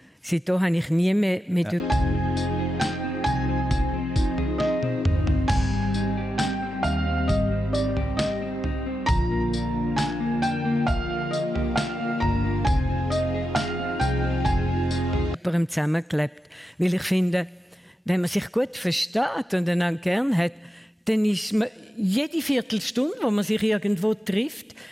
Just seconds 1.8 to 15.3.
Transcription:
1.80 5.46 F3 medium
1.80 1.91 C4 medium
1.80 9.04 C4 medium
1.80 2.36 D#4 medium
1.80 5.46 D#4 medium
1.80 2.58 G#4 medium
1.80 5.46 G#4 loud
1.80 1.93 D#5 loud
1.90 3.22 F1 loud
1.90 2.13 C4 medium
1.90 2.83 G#5 loud
1.90 kick loud
1.90 floor tom loud
1.90 tambourine medium
2.14 3.03 C4 medium
2.36 2.81 D#4 medium
2.36 tambourine medium
2.59 4.38 G#4 medium
2.80 3.26 D#4 medium
2.80 3.27 G5 medium
2.80 snare loud
2.80 tambourine loud
3.04 3.48 C4 medium
3.24 5.01 C2 medium
3.24 4.15 D#4 medium
3.24 4.64 G#5 loud
3.24 floor tom medium
3.24 tambourine medium
3.48 3.71 C4 medium
3.71 3.93 C4 medium
3.71 kick medium
3.71 floor tom medium
3.71 tambourine medium
3.94 4.83 C4 medium
4.16 4.60 D#4 medium
4.16 kick medium
4.16 tambourine medium
4.38 6.17 G#4 medium
4.38 floor tom medium
4.58 5.05 D#4 medium
4.58 5.52 D#5 medium
4.58 snare medium
4.83 5.27 C4 medium
4.83 high tom medium
5.05 5.48 G1 medium
5.05 5.95 D#4 medium
5.05 mid tom loud
5.27 5.72 C4 medium
5.27 floor tom loud
5.48 6.80 G#1 medium
5.48 7.29 G3 medium
5.48 6.41 G#5 loud
5.48 kick loud
5.48 floor tom loud
5.48 crash medium
5.48 tambourine medium
5.73 6.61 C4 medium
5.94 6.38 D#4 medium
5.94 tambourine medium
6.17 7.96 G4 medium
6.38 6.83 D#4 medium
6.38 6.85 G5 medium
6.38 snare loud
6.38 tambourine loud
6.62 7.06 C4 medium
6.83 7.27 D#2 medium
6.83 7.73 D#4 medium
6.83 7.30 F5 loud
6.83 tambourine medium
7.07 7.50 C4 medium
7.28 9.04 G#1 loud
7.28 9.08 G3 medium
7.28 7.75 D#5 medium
7.28 kick medium
7.28 floor tom medium
7.28 tambourine medium
7.52 8.40 C4 medium
7.73 8.18 D#4 medium
7.73 8.20 D5 medium
7.73 tambourine medium
7.97 10.91 G4 medium
7.97 floor tom medium
8.17 8.63 D#4 medium
8.17 9.10 D#5 medium
8.17 snare loud
8.17 tambourine medium
8.42 8.85 C4 medium
8.64 9.18 D#4 medium
8.64 floor tom medium
8.86 9.17 C4 medium
9.06 10.43 A#1 medium
9.06 12.63 D3 medium
9.06 10.87 F3 medium
9.06 12.63 A#3 medium
9.06 15.34 F4 loud
9.06 10.00 A#5 loud
9.06 kick loud
9.06 floor tom loud
9.06 tambourine medium
9.31 10.19 A#3 medium
9.53 9.97 D4 medium
9.53 tambourine medium
9.96 10.42 D4 medium
9.96 10.39 G#5 loud
9.96 snare loud
9.96 tambourine loud
10.20 10.64 A#3 medium
10.42 12.18 F2 medium
10.42 11.32 D4 medium
10.42 10.89 G5 loud
10.42 tambourine medium
10.65 11.09 A#3 medium
10.87 13.15 F3 medium
10.87 11.33 F5 loud
10.87 kick medium
10.87 floor tom medium
10.87 tambourine medium
11.10 11.98 A#3 medium
11.31 11.78 D#5 medium
11.31 tambourine medium
11.55 12.76 G4 medium
11.55 floor tom medium
11.76 12.21 D4 medium
11.76 12.18 F5 medium
11.76 snare loud
11.76 tambourine medium
12.00 12.43 A#3 medium
12.20 12.64 G1 loud
12.20 12.76 D4 medium
12.20 12.67 A#5 loud
12.20 floor tom medium
12.44 12.67 A#3 medium
12.65 13.97 F1 loud
12.65 15.34 F3 medium
12.65 12.89 C4 medium
12.65 15.34 C4 medium
12.65 15.34 D#4 medium
12.65 15.34 G#4 loud
12.65 13.07 G#5 loud
12.65 kick loud
12.65 floor tom loud
12.65 tambourine medium
12.90 13.79 C4 medium
13.10 13.56 D#4 medium
13.10 13.57 D#5 medium
13.10 tambourine medium
13.34 15.13 G#4 medium
13.55 14.01 D#4 medium
13.55 14.02 F5 loud
13.55 snare loud
13.55 tambourine loud
13.79 14.23 C4 medium
14.00 14.43 C2 loud
14.00 14.91 D#4 medium
14.00 14.46 G5 medium
14.00 tambourine medium
14.24 14.46 C4 medium
14.45 15.34 F1 loud
14.45 14.68 C4 loud
14.45 15.34 G#5 loud
14.45 kick medium
14.45 floor tom medium
14.45 tambourine medium
14.69 15.34 C4 medium
14.91 15.34 D#4 medium
14.91 tambourine medium
15.13 15.34 G#4 medium
15.13 floor tom medium

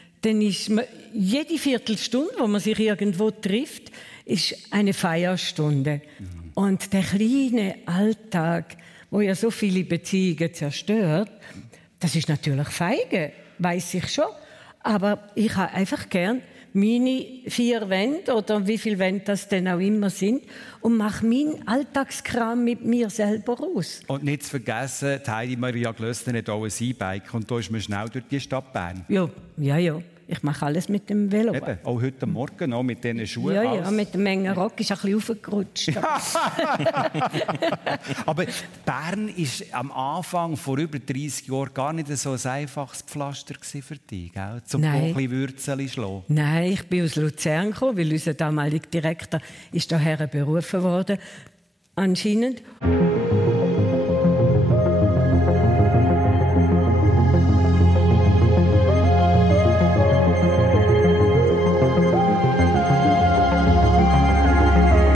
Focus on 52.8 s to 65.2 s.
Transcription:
52.85 52.90 F2 medium
52.85 62.71 F2 medium
52.85 62.70 C3 medium
52.85 65.15 F3 medium
52.85 65.15 G#3 medium
52.85 53.17 G#4 medium
52.85 62.70 G#4 medium
52.85 65.15 C6 medium
53.00 53.12 F3 medium
53.16 53.24 A#2 medium
53.16 53.79 A#4 loud
53.31 53.43 G#2 medium
53.47 53.55 A#2 medium
53.62 53.70 F3 medium
53.77 53.86 G#2 medium
53.77 54.08 C5 medium
53.93 54.01 C3 medium
54.08 54.13 F2 medium
54.08 54.66 C5 loud
54.24 54.36 F3 medium
54.39 54.47 A#2 medium
54.55 54.67 G#2 medium
54.70 54.78 A#2 medium
54.70 55.34 D#5 loud
54.86 54.94 F3 medium
55.01 55.09 G#2 medium
55.17 55.25 C3 medium
55.32 55.37 F2 medium
55.32 57.18 F5 loud
55.48 55.60 F3 medium
55.63 55.71 A#2 medium
55.79 55.91 G#2 medium
55.94 56.02 A#2 medium
56.10 56.18 F3 medium
56.25 56.33 G#2 medium
56.41 56.49 C3 medium
56.56 56.61 F2 medium
56.72 56.83 F3 medium
56.87 56.95 A#2 medium
57.03 57.14 G#2 medium
57.18 57.26 A#2 medium
57.34 57.41 F3 medium
57.49 57.57 G#2 medium
57.64 57.72 C3 medium
57.80 57.85 F2 medium
57.95 58.07 F3 medium
58.11 58.19 A#2 medium
58.26 58.38 G#2 medium
58.42 58.50 A#2 medium
58.57 58.65 F3 medium
58.73 58.80 G#2 medium
58.73 58.90 C5 medium
58.88 58.96 C3 medium
58.88 59.05 D#5 medium
59.03 59.08 F2 medium
59.03 59.49 F5 loud
59.19 59.31 F3 medium
59.34 59.42 A#2 medium
59.50 59.62 G#2 medium
59.50 59.98 D#5 loud
59.65 59.73 A#2 medium
59.81 59.89 F3 medium
59.96 60.04 G#2 medium
59.96 60.29 C#5 medium
60.11 60.20 C3 medium
60.27 60.32 F2 medium
60.27 60.75 C5 loud
60.42 60.54 F3 medium
60.58 60.66 A#2 medium
60.73 60.85 G#2 medium
60.73 61.37 G#4 loud
60.89 60.97 A#2 medium
61.04 61.12 F3 medium
61.20 61.28 G#2 medium
61.35 61.43 C3 medium
61.35 61.52 A#4 medium
61.50 61.55 F2 medium
61.50 62.14 C5 loud
61.66 61.78 F3 medium
61.82 61.90 C3 loud
61.97 62.09 F3 medium
62.13 62.17 A#2 medium
62.13 62.76 G5 loud
62.28 62.36 G#2 medium
62.44 62.48 C3 medium
62.59 62.67 F2 loud
62.74 62.79 C#2 medium
62.74 65.15 C#2 medium
62.74 65.15 C#4 medium
62.74 65.15 G#4 medium
62.74 64.00 F5 loud
62.90 63.02 C#3 medium
63.05 63.13 G2 medium
63.21 63.33 F2 medium
63.36 63.44 G2 medium
63.52 63.64 F3 medium
63.67 63.75 F2 medium
63.83 63.91 G#2 medium
63.98 64.03 C#2 medium
63.98 64.46 G5 loud
64.14 64.26 C#3 medium
64.29 64.37 G2 medium
64.44 64.57 F2 medium
64.44 64.93 F5 loud
64.60 64.68 G2 medium
64.75 64.87 F3 medium
64.91 64.99 F2 medium
64.91 65.15 D#5 medium
65.06 65.14 G#2 medium

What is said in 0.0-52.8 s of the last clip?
dann ist man, jede Viertelstunde, wo man sich irgendwo trifft, ist eine Feierstunde. Mhm. Und der kleine Alltag, wo ja so viele Beziehungen zerstört, das ist natürlich feige, weiß ich schon. Aber ich habe einfach gern meine vier Wände oder wie viele Wände das denn auch immer sind und mache meinen Alltagskram mit mir selber aus. Und nicht zu vergessen, Heidi Maria Glössner hat auch ein E-Bike und da ist man schnell durch die Stadt Bern. Ja, ja, ja. Ich mache alles mit dem Velo. Eben, auch heute Morgen noch mit diesen Schuhen. Ja, ja, mit der Menge Rock ist ein bisschen aufgerutscht. Aber Bern ist am Anfang, vor über 30 Jahren, gar nicht so ein einfaches Pflaster für dich, gell? zum Nein. ein bisschen Würzel schlagen. Nein, ich bin aus Luzern gekommen, weil unser damaliger Direktor ist daher berufen worden, anscheinend.